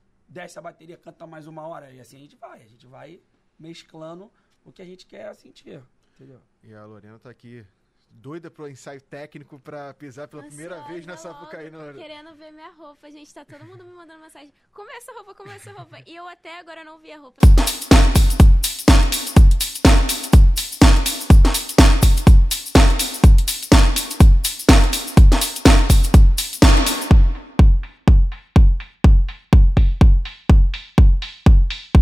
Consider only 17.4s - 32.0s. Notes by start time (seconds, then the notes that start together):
17.43 kick, closed hi-hat, shaker
17.58 snare, closed hi-hat
17.67 open hi-hat, shaker
17.81 closed hi-hat, shaker
17.91 kick, snare, closed hi-hat, shaker
18.15 kick, open hi-hat, shaker
18.30 closed hi-hat, shaker
18.39 kick, closed hi-hat, shaker
18.64 open hi-hat, shaker
18.79 closed hi-hat, shaker
18.88 kick, snare, closed hi-hat, shaker
19.03 closed hi-hat
19.12 open hi-hat, shaker
19.27 closed hi-hat, shaker
19.36 kick, closed hi-hat, shaker
19.51 closed hi-hat
19.61 open hi-hat, shaker
19.75 closed hi-hat, shaker
19.85 kick, snare, closed hi-hat, shaker
20.09 open hi-hat, shaker
20.23 closed hi-hat, shaker
20.33 kick, closed hi-hat, shaker
20.57 open hi-hat, shaker
20.72 shaker
20.81 kick, snare, closed hi-hat, shaker
20.97 closed hi-hat
21.06 open hi-hat, shaker
21.21 shaker
21.30 kick, closed hi-hat, shaker
21.45 snare, closed hi-hat
21.54 open hi-hat, shaker
21.69 closed hi-hat, shaker
21.78 kick, snare, closed hi-hat, shaker
22.02 kick, open hi-hat, shaker
22.17 closed hi-hat, shaker
22.27 kick, closed hi-hat, shaker
22.51 open hi-hat, shaker
22.66 shaker
22.75 kick, snare, closed hi-hat, shaker
22.90 closed hi-hat
22.99 open hi-hat, shaker
23.14 shaker
23.24 kick, closed hi-hat, shaker
23.38 closed hi-hat
23.48 open hi-hat, shaker
23.63 closed hi-hat, shaker
23.72 kick, snare, closed hi-hat, shaker
23.96 open hi-hat, shaker
24.10 closed hi-hat, shaker
24.20 kick, closed hi-hat, shaker
24.44 open hi-hat, shaker
24.59 shaker
24.69 kick, snare, closed hi-hat, shaker
24.84 closed hi-hat
24.93 open hi-hat, shaker
25.07 shaker
25.17 kick, closed hi-hat, shaker
25.32 snare, closed hi-hat
25.41 open hi-hat, shaker
25.56 closed hi-hat, shaker
25.65 kick, snare, closed hi-hat, shaker
25.90 kick, open hi-hat, shaker
26.04 closed hi-hat, shaker
26.14 kick, closed hi-hat, shaker
26.38 open hi-hat, shaker
26.53 closed hi-hat, shaker
26.62 kick, snare, closed hi-hat, shaker
26.77 closed hi-hat
26.87 open hi-hat, shaker
27.01 shaker
27.11 kick
27.35 open hi-hat
27.59 kick
27.83 open hi-hat
28.08 kick
28.32 open hi-hat
28.56 kick
28.80 open hi-hat
29.04 kick
29.28 open hi-hat
29.53 kick
29.77 kick, open hi-hat
30.01 kick
30.25 open hi-hat
30.50 kick
30.74 open hi-hat
30.98 kick
31.22 open hi-hat
31.46 kick
31.70 open hi-hat
31.95 kick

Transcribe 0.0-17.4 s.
desce a bateria, canta mais uma hora, e assim a gente vai. A gente vai mesclando o que a gente quer sentir. Entendeu? E a Lorena tá aqui doida pro ensaio técnico pra pisar pela primeira vez na logo, Sapucaí, né, Lorena? Querendo ver minha roupa, gente. Tá todo mundo me mandando mensagem. Como é essa roupa? Como é essa roupa? E eu até agora não vi a roupa.